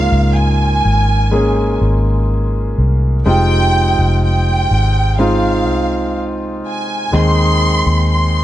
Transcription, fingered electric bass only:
0, 0, Header, 1, 2, 480
1, 0, Start_track
1, 0, Tempo, 967742
1, 1617, Time_signature, 4, 2, 24, 8
1, 4184, End_track
2, 0, Start_track
2, 0, Title_t, "Fingered electric bass"
2, 0, Program_c, 0, 33
2, 60, Note_on_c, 0, 37, 82
2, 399, Note_off_c, 0, 37, 0
2, 422, Note_on_c, 0, 32, 69
2, 880, Note_off_c, 0, 32, 0
2, 899, Note_on_c, 0, 32, 71
2, 1358, Note_off_c, 0, 32, 0
2, 1380, Note_on_c, 0, 36, 62
2, 1602, Note_off_c, 0, 36, 0
2, 1618, Note_on_c, 0, 29, 84
2, 1958, Note_off_c, 0, 29, 0
2, 1978, Note_on_c, 0, 29, 84
2, 2318, Note_off_c, 0, 29, 0
2, 2336, Note_on_c, 0, 32, 66
2, 2817, Note_off_c, 0, 32, 0
2, 2817, Note_on_c, 0, 36, 66
2, 3277, Note_off_c, 0, 36, 0
2, 3538, Note_on_c, 0, 39, 85
2, 3878, Note_off_c, 0, 39, 0
2, 3901, Note_on_c, 0, 39, 74
2, 4184, Note_off_c, 0, 39, 0
2, 4184, End_track
0, 0, End_of_file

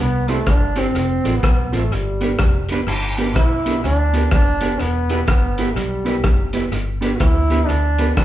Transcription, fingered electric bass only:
0, 0, Header, 1, 2, 480
1, 0, Start_track
1, 0, Key_signature, 1, "major"
1, 0, Tempo, 481541
1, 944, Time_signature, 4, 2, 24, 8
1, 8221, End_track
2, 0, Start_track
2, 0, Title_t, "Fingered electric bass"
2, 0, Program_c, 0, 33
2, 0, Note_on_c, 0, 36, 112
2, 386, Note_off_c, 0, 36, 0
2, 460, Note_on_c, 0, 31, 87
2, 870, Note_off_c, 0, 31, 0
2, 939, Note_on_c, 0, 29, 97
2, 1193, Note_off_c, 0, 29, 0
2, 1238, Note_on_c, 0, 33, 85
2, 1395, Note_off_c, 0, 33, 0
2, 1426, Note_on_c, 0, 35, 86
2, 1677, Note_off_c, 0, 35, 0
2, 1728, Note_on_c, 0, 33, 82
2, 1880, Note_off_c, 0, 33, 0
2, 1902, Note_on_c, 0, 31, 99
2, 2311, Note_off_c, 0, 31, 0
2, 2384, Note_on_c, 0, 29, 81
2, 2792, Note_off_c, 0, 29, 0
2, 2859, Note_on_c, 0, 31, 93
2, 3347, Note_off_c, 0, 31, 0
2, 3347, Note_on_c, 0, 35, 86
2, 3753, Note_off_c, 0, 35, 0
2, 3829, Note_on_c, 0, 38, 98
2, 4235, Note_off_c, 0, 38, 0
2, 4304, Note_on_c, 0, 30, 86
2, 4712, Note_off_c, 0, 30, 0
2, 4785, Note_on_c, 0, 28, 97
2, 5192, Note_off_c, 0, 28, 0
2, 5260, Note_on_c, 0, 31, 84
2, 5669, Note_off_c, 0, 31, 0
2, 5737, Note_on_c, 0, 35, 92
2, 6147, Note_off_c, 0, 35, 0
2, 6220, Note_on_c, 0, 30, 96
2, 6629, Note_off_c, 0, 30, 0
2, 6693, Note_on_c, 0, 31, 100
2, 7104, Note_off_c, 0, 31, 0
2, 7179, Note_on_c, 0, 38, 87
2, 7588, Note_off_c, 0, 38, 0
2, 7657, Note_on_c, 0, 38, 87
2, 8067, Note_off_c, 0, 38, 0
2, 8144, Note_on_c, 0, 30, 93
2, 8221, Note_off_c, 0, 30, 0
2, 8221, End_track
0, 0, End_of_file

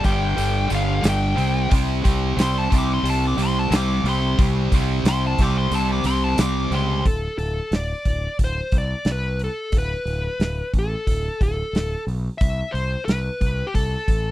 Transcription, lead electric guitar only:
0, 0, Header, 1, 2, 480
1, 0, Start_track
1, 0, Tempo, 667408
1, 1233, Time_signature, 4, 2, 24, 8
1, 10295, End_track
2, 0, Start_track
2, 0, Title_t, "Lead electric guitar"
2, 0, Program_c, 0, 29
2, 36, Note_on_c, 0, 79, 93
2, 500, Note_off_c, 0, 79, 0
2, 538, Note_on_c, 0, 77, 97
2, 759, Note_off_c, 0, 77, 0
2, 784, Note_on_c, 0, 79, 105
2, 1234, Note_off_c, 0, 79, 0
2, 1738, Note_on_c, 0, 84, 119
2, 1841, Note_off_c, 0, 84, 0
2, 1858, Note_on_c, 0, 81, 94
2, 1961, Note_off_c, 0, 81, 0
2, 2002, Note_on_c, 0, 86, 104
2, 2094, Note_off_c, 0, 86, 0
2, 2114, Note_on_c, 0, 84, 96
2, 2209, Note_off_c, 0, 84, 0
2, 2227, Note_on_c, 0, 81, 99
2, 2326, Note_off_c, 0, 81, 0
2, 2356, Note_on_c, 0, 86, 104
2, 2450, Note_off_c, 0, 86, 0
2, 2470, Note_on_c, 0, 84, 102
2, 2567, Note_off_c, 0, 84, 0
2, 2583, Note_on_c, 0, 81, 100
2, 2683, Note_off_c, 0, 81, 0
2, 2702, Note_on_c, 0, 86, 95
2, 2919, Note_off_c, 0, 86, 0
2, 2941, Note_on_c, 0, 84, 112
2, 3158, Note_off_c, 0, 84, 0
2, 3658, Note_on_c, 0, 84, 115
2, 3760, Note_off_c, 0, 84, 0
2, 3789, Note_on_c, 0, 81, 100
2, 3886, Note_off_c, 0, 81, 0
2, 3909, Note_on_c, 0, 86, 94
2, 4006, Note_off_c, 0, 86, 0
2, 4013, Note_on_c, 0, 84, 99
2, 4136, Note_off_c, 0, 84, 0
2, 4136, Note_on_c, 0, 81, 98
2, 4239, Note_off_c, 0, 81, 0
2, 4262, Note_on_c, 0, 86, 94
2, 4360, Note_off_c, 0, 86, 0
2, 4363, Note_on_c, 0, 84, 112
2, 4472, Note_off_c, 0, 84, 0
2, 4487, Note_on_c, 0, 81, 93
2, 4594, Note_off_c, 0, 81, 0
2, 4603, Note_on_c, 0, 86, 97
2, 4829, Note_off_c, 0, 86, 0
2, 4853, Note_on_c, 0, 84, 103
2, 5074, Note_off_c, 0, 84, 0
2, 5078, Note_on_c, 0, 69, 77
2, 5297, Note_off_c, 0, 69, 0
2, 5312, Note_on_c, 0, 69, 74
2, 5558, Note_off_c, 0, 69, 0
2, 5579, Note_on_c, 0, 74, 81
2, 6017, Note_off_c, 0, 74, 0
2, 6072, Note_on_c, 0, 72, 80
2, 6299, Note_off_c, 0, 72, 0
2, 6315, Note_on_c, 0, 74, 78
2, 6540, Note_off_c, 0, 74, 0
2, 6558, Note_on_c, 0, 71, 75
2, 6761, Note_off_c, 0, 71, 0
2, 6789, Note_on_c, 0, 69, 74
2, 7018, Note_off_c, 0, 69, 0
2, 7036, Note_on_c, 0, 71, 80
2, 7708, Note_off_c, 0, 71, 0
2, 7758, Note_on_c, 0, 69, 72
2, 8212, Note_off_c, 0, 69, 0
2, 8220, Note_on_c, 0, 69, 63
2, 8661, Note_off_c, 0, 69, 0
2, 8903, Note_on_c, 0, 76, 92
2, 9150, Note_on_c, 0, 72, 85
2, 9159, Note_off_c, 0, 76, 0
2, 9377, Note_off_c, 0, 72, 0
2, 9387, Note_on_c, 0, 71, 83
2, 9831, Note_on_c, 0, 67, 63
2, 9836, Note_off_c, 0, 71, 0
2, 9880, Note_off_c, 0, 67, 0
2, 9885, Note_on_c, 0, 69, 80
2, 10295, Note_off_c, 0, 69, 0
2, 10295, End_track
0, 0, End_of_file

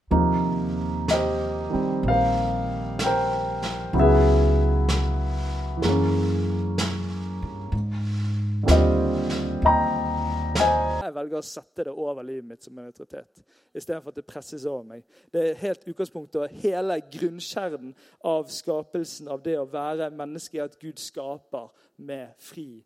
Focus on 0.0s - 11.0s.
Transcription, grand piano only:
0, 0, Header, 1, 2, 480
1, 0, Start_track
1, 0, Key_signature, -3, "major"
1, 0, Tempo, 949367
1, 64, Time_signature, 4, 2, 24, 8
1, 5568, End_track
2, 0, Start_track
2, 0, Title_t, "Grand piano"
2, 0, Program_c, 0, 0
2, 53, Note_on_c, 0, 53, 42
2, 56, Note_on_c, 0, 48, 41
2, 57, Note_on_c, 0, 58, 43
2, 62, Note_on_c, 0, 63, 46
2, 153, Control_c, 0, 64, 127
2, 559, Note_on_c, 0, 75, 62
2, 570, Note_on_c, 0, 67, 48
2, 572, Note_on_c, 0, 72, 45
2, 859, Note_on_c, 0, 51, 31
2, 868, Note_on_c, 0, 55, 30
2, 875, Note_on_c, 0, 60, 34
2, 1051, Note_off_c, 0, 72, 0
2, 1052, Note_on_c, 0, 77, 73
2, 1053, Note_off_c, 0, 75, 0
2, 1059, Note_on_c, 0, 72, 46
2, 1062, Note_on_c, 0, 70, 48
2, 1503, Note_off_c, 0, 77, 0
2, 1504, Note_off_c, 0, 67, 0
2, 1538, Note_on_c, 0, 79, 71
2, 1539, Note_off_c, 0, 70, 0
2, 1540, Note_off_c, 0, 72, 0
2, 1546, Note_on_c, 0, 70, 57
2, 1547, Note_on_c, 0, 72, 54
2, 1986, Note_off_c, 0, 79, 0
2, 1987, Note_off_c, 0, 51, 0
2, 1989, Note_off_c, 0, 53, 0
2, 1990, Note_off_c, 0, 48, 0
2, 1990, Note_off_c, 0, 58, 0
2, 1990, Note_off_c, 0, 70, 0
2, 1990, Note_off_c, 0, 72, 0
2, 1991, Note_off_c, 0, 55, 0
2, 1991, Note_on_c, 0, 49, 47
2, 1992, Note_on_c, 0, 54, 42
2, 1993, Note_off_c, 0, 63, 0
2, 1994, Note_on_c, 0, 59, 44
2, 1995, Note_off_c, 0, 60, 0
2, 1995, Note_on_c, 0, 64, 50
2, 1999, Control_c, 0, 64, 0
2, 2019, Note_on_c, 0, 68, 53
2, 2020, Note_on_c, 0, 76, 69
2, 2026, Note_on_c, 0, 71, 49
2, 2083, Control_c, 0, 64, 127
2, 2918, Note_on_c, 0, 52, 41
2, 2932, Note_off_c, 0, 68, 0
2, 2940, Note_on_c, 0, 68, 33
2, 2945, Note_off_c, 0, 76, 0
2, 2948, Note_off_c, 0, 71, 0
2, 2950, Note_off_c, 0, 49, 0
2, 2951, Note_off_c, 0, 54, 0
2, 2952, Note_off_c, 0, 59, 0
2, 2952, Note_off_c, 0, 64, 0
2, 2955, Note_on_c, 0, 58, 40
2, 2958, Control_c, 0, 64, 0
2, 2977, Note_on_c, 0, 61, 44
2, 3035, Control_c, 0, 64, 127
2, 3891, Note_off_c, 0, 52, 0
2, 3902, Note_off_c, 0, 68, 0
2, 3909, Note_off_c, 0, 58, 0
2, 3914, Control_c, 0, 64, 0
2, 3920, Note_off_c, 0, 61, 0
2, 3992, Control_c, 0, 64, 127
2, 4365, Note_on_c, 0, 50, 41
2, 4376, Note_on_c, 0, 55, 37
2, 4381, Note_on_c, 0, 60, 38
2, 4387, Note_on_c, 0, 65, 45
2, 4401, Note_on_c, 0, 67, 44
2, 4402, Note_on_c, 0, 72, 46
2, 4405, Note_on_c, 0, 75, 64
2, 4854, Note_off_c, 0, 75, 0
2, 4879, Note_on_c, 0, 75, 50
2, 4881, Note_on_c, 0, 79, 54
2, 4884, Note_on_c, 0, 82, 69
2, 5330, Note_off_c, 0, 67, 0
2, 5330, Note_off_c, 0, 72, 0
2, 5332, Note_off_c, 0, 82, 0
2, 5352, Note_off_c, 0, 75, 0
2, 5358, Note_on_c, 0, 80, 80
2, 5360, Note_on_c, 0, 75, 55
2, 5365, Note_on_c, 0, 72, 47
2, 5568, Note_off_c, 0, 50, 0
2, 5568, Note_off_c, 0, 55, 0
2, 5568, Note_off_c, 0, 60, 0
2, 5568, Note_off_c, 0, 65, 0
2, 5568, Note_off_c, 0, 72, 0
2, 5568, Note_off_c, 0, 75, 0
2, 5568, Note_off_c, 0, 79, 0
2, 5568, Note_off_c, 0, 80, 0
2, 5568, End_track
0, 0, End_of_file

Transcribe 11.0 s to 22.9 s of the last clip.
Jeg velger å sette det over livet mitt som en autoritet, istedenfor at det presses over meg. Det er helt utgangspunktet og hele grunnkjernen av skapelsen av det å være menneske, at Gud skaper med fri